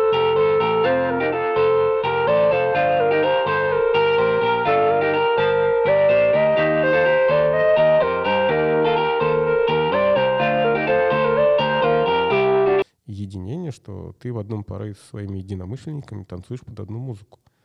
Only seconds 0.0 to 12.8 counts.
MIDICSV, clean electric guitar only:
0, 0, Header, 1, 2, 480
1, 0, Start_track
1, 0, Key_signature, -2, "minor"
1, 0, Tempo, 478088
1, 839, Time_signature, 4, 2, 24, 8
1, 12874, End_track
2, 0, Start_track
2, 0, Title_t, "Clean electric guitar"
2, 0, Program_c, 0, 27
2, 130, Note_on_c, 0, 70, 69
2, 139, Note_on_c, 0, 67, 56
2, 360, Note_off_c, 0, 70, 0
2, 364, Note_on_c, 0, 72, 68
2, 369, Note_off_c, 0, 67, 0
2, 373, Note_on_c, 0, 69, 60
2, 602, Note_off_c, 0, 72, 0
2, 606, Note_off_c, 0, 69, 0
2, 606, Note_on_c, 0, 70, 68
2, 613, Note_on_c, 0, 67, 52
2, 842, Note_off_c, 0, 70, 0
2, 843, Note_on_c, 0, 65, 94
2, 846, Note_off_c, 0, 67, 0
2, 850, Note_on_c, 0, 60, 73
2, 1179, Note_off_c, 0, 65, 0
2, 1183, Note_off_c, 0, 60, 0
2, 1206, Note_on_c, 0, 67, 73
2, 1214, Note_on_c, 0, 63, 54
2, 1322, Note_off_c, 0, 67, 0
2, 1326, Note_off_c, 0, 63, 0
2, 1329, Note_on_c, 0, 69, 72
2, 1335, Note_on_c, 0, 65, 55
2, 1564, Note_off_c, 0, 69, 0
2, 1566, Note_on_c, 0, 72, 80
2, 1567, Note_off_c, 0, 65, 0
2, 1576, Note_on_c, 0, 69, 61
2, 2013, Note_off_c, 0, 72, 0
2, 2019, Note_off_c, 0, 69, 0
2, 2044, Note_on_c, 0, 70, 75
2, 2053, Note_on_c, 0, 67, 57
2, 2280, Note_off_c, 0, 70, 0
2, 2284, Note_on_c, 0, 72, 78
2, 2286, Note_off_c, 0, 67, 0
2, 2292, Note_on_c, 0, 69, 62
2, 2509, Note_off_c, 0, 69, 0
2, 2521, Note_off_c, 0, 72, 0
2, 2521, Note_on_c, 0, 69, 71
2, 2530, Note_on_c, 0, 65, 54
2, 2748, Note_off_c, 0, 65, 0
2, 2756, Note_off_c, 0, 69, 0
2, 2760, Note_on_c, 0, 65, 85
2, 2767, Note_on_c, 0, 62, 66
2, 3097, Note_off_c, 0, 65, 0
2, 3101, Note_off_c, 0, 62, 0
2, 3122, Note_on_c, 0, 67, 68
2, 3127, Note_on_c, 0, 63, 57
2, 3236, Note_off_c, 0, 67, 0
2, 3241, Note_on_c, 0, 70, 69
2, 3242, Note_off_c, 0, 63, 0
2, 3248, Note_on_c, 0, 67, 54
2, 3479, Note_off_c, 0, 70, 0
2, 3483, Note_off_c, 0, 67, 0
2, 3483, Note_on_c, 0, 72, 86
2, 3487, Note_on_c, 0, 69, 67
2, 3932, Note_off_c, 0, 72, 0
2, 3934, Note_off_c, 0, 69, 0
2, 3961, Note_on_c, 0, 70, 75
2, 3965, Note_on_c, 0, 67, 60
2, 4194, Note_off_c, 0, 67, 0
2, 4196, Note_off_c, 0, 70, 0
2, 4200, Note_on_c, 0, 72, 74
2, 4206, Note_on_c, 0, 67, 60
2, 4428, Note_off_c, 0, 72, 0
2, 4432, Note_off_c, 0, 67, 0
2, 4432, Note_on_c, 0, 70, 72
2, 4444, Note_on_c, 0, 67, 53
2, 4668, Note_off_c, 0, 67, 0
2, 4672, Note_on_c, 0, 65, 95
2, 4675, Note_off_c, 0, 70, 0
2, 4680, Note_on_c, 0, 62, 73
2, 5013, Note_off_c, 0, 65, 0
2, 5018, Note_off_c, 0, 62, 0
2, 5031, Note_on_c, 0, 67, 69
2, 5037, Note_on_c, 0, 63, 55
2, 5148, Note_off_c, 0, 67, 0
2, 5153, Note_on_c, 0, 70, 69
2, 5157, Note_off_c, 0, 63, 0
2, 5160, Note_on_c, 0, 67, 53
2, 5395, Note_on_c, 0, 72, 76
2, 5396, Note_off_c, 0, 70, 0
2, 5399, Note_off_c, 0, 67, 0
2, 5401, Note_on_c, 0, 81, 58
2, 5848, Note_off_c, 0, 72, 0
2, 5851, Note_off_c, 0, 81, 0
2, 5877, Note_on_c, 0, 70, 71
2, 5883, Note_on_c, 0, 67, 58
2, 6107, Note_off_c, 0, 70, 0
2, 6110, Note_off_c, 0, 67, 0
2, 6111, Note_on_c, 0, 72, 74
2, 6122, Note_on_c, 0, 67, 58
2, 6350, Note_off_c, 0, 67, 0
2, 6350, Note_off_c, 0, 72, 0
2, 6355, Note_on_c, 0, 70, 64
2, 6362, Note_on_c, 0, 67, 55
2, 6581, Note_off_c, 0, 67, 0
2, 6593, Note_on_c, 0, 67, 81
2, 6597, Note_off_c, 0, 70, 0
2, 6601, Note_on_c, 0, 63, 60
2, 6934, Note_off_c, 0, 67, 0
2, 6938, Note_off_c, 0, 63, 0
2, 6958, Note_on_c, 0, 69, 71
2, 6964, Note_on_c, 0, 65, 52
2, 7075, Note_off_c, 0, 69, 0
2, 7080, Note_on_c, 0, 70, 64
2, 7082, Note_off_c, 0, 65, 0
2, 7087, Note_on_c, 0, 67, 51
2, 7313, Note_on_c, 0, 72, 86
2, 7319, Note_off_c, 0, 70, 0
2, 7323, Note_off_c, 0, 67, 0
2, 7323, Note_on_c, 0, 69, 59
2, 7767, Note_off_c, 0, 72, 0
2, 7772, Note_off_c, 0, 69, 0
2, 7795, Note_on_c, 0, 70, 71
2, 7803, Note_on_c, 0, 67, 61
2, 8029, Note_off_c, 0, 67, 0
2, 8032, Note_off_c, 0, 70, 0
2, 8036, Note_on_c, 0, 72, 72
2, 8041, Note_on_c, 0, 67, 56
2, 8273, Note_off_c, 0, 67, 0
2, 8274, Note_off_c, 0, 72, 0
2, 8278, Note_on_c, 0, 70, 70
2, 8285, Note_on_c, 0, 67, 55
2, 8510, Note_off_c, 0, 67, 0
2, 8519, Note_off_c, 0, 70, 0
2, 8522, Note_on_c, 0, 67, 92
2, 8531, Note_on_c, 0, 63, 77
2, 8859, Note_off_c, 0, 67, 0
2, 8864, Note_off_c, 0, 63, 0
2, 8881, Note_on_c, 0, 69, 75
2, 8889, Note_on_c, 0, 65, 55
2, 8998, Note_off_c, 0, 69, 0
2, 9002, Note_on_c, 0, 70, 71
2, 9004, Note_off_c, 0, 65, 0
2, 9014, Note_on_c, 0, 67, 56
2, 9235, Note_off_c, 0, 70, 0
2, 9240, Note_off_c, 0, 67, 0
2, 9240, Note_on_c, 0, 72, 75
2, 9244, Note_on_c, 0, 69, 58
2, 9691, Note_off_c, 0, 72, 0
2, 9693, Note_off_c, 0, 69, 0
2, 9717, Note_on_c, 0, 70, 74
2, 9725, Note_on_c, 0, 67, 57
2, 9958, Note_off_c, 0, 67, 0
2, 9958, Note_off_c, 0, 70, 0
2, 9962, Note_on_c, 0, 72, 76
2, 9970, Note_on_c, 0, 67, 60
2, 10195, Note_off_c, 0, 67, 0
2, 10197, Note_off_c, 0, 72, 0
2, 10201, Note_on_c, 0, 70, 72
2, 10207, Note_on_c, 0, 67, 52
2, 10433, Note_off_c, 0, 67, 0
2, 10437, Note_on_c, 0, 65, 85
2, 10440, Note_off_c, 0, 70, 0
2, 10445, Note_on_c, 0, 62, 64
2, 10777, Note_off_c, 0, 65, 0
2, 10781, Note_off_c, 0, 62, 0
2, 10793, Note_on_c, 0, 67, 74
2, 10802, Note_on_c, 0, 63, 56
2, 10909, Note_off_c, 0, 67, 0
2, 10913, Note_on_c, 0, 69, 67
2, 10914, Note_off_c, 0, 63, 0
2, 10918, Note_on_c, 0, 65, 56
2, 11147, Note_off_c, 0, 69, 0
2, 11148, Note_on_c, 0, 72, 87
2, 11159, Note_off_c, 0, 65, 0
2, 11159, Note_on_c, 0, 69, 63
2, 11605, Note_off_c, 0, 72, 0
2, 11610, Note_off_c, 0, 69, 0
2, 11633, Note_on_c, 0, 70, 78
2, 11643, Note_on_c, 0, 67, 57
2, 11867, Note_off_c, 0, 70, 0
2, 11871, Note_on_c, 0, 72, 75
2, 11879, Note_off_c, 0, 67, 0
2, 11883, Note_on_c, 0, 65, 63
2, 12105, Note_off_c, 0, 72, 0
2, 12109, Note_on_c, 0, 70, 73
2, 12113, Note_off_c, 0, 65, 0
2, 12117, Note_on_c, 0, 67, 56
2, 12338, Note_off_c, 0, 67, 0
2, 12350, Note_on_c, 0, 67, 93
2, 12354, Note_off_c, 0, 70, 0
2, 12359, Note_on_c, 0, 64, 78
2, 12693, Note_off_c, 0, 67, 0
2, 12698, Note_off_c, 0, 64, 0
2, 12713, Note_on_c, 0, 66, 74
2, 12723, Note_on_c, 0, 62, 59
2, 12833, Note_off_c, 0, 66, 0
2, 12837, Note_on_c, 0, 67, 70
2, 12841, Note_off_c, 0, 62, 0
2, 12843, Note_on_c, 0, 64, 56
2, 12874, Note_off_c, 0, 64, 0
2, 12874, Note_off_c, 0, 67, 0
2, 12874, End_track
0, 0, End_of_file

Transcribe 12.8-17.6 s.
единения, что ты в одном порыве со своими единомышленниками танцуешь под одну музыку.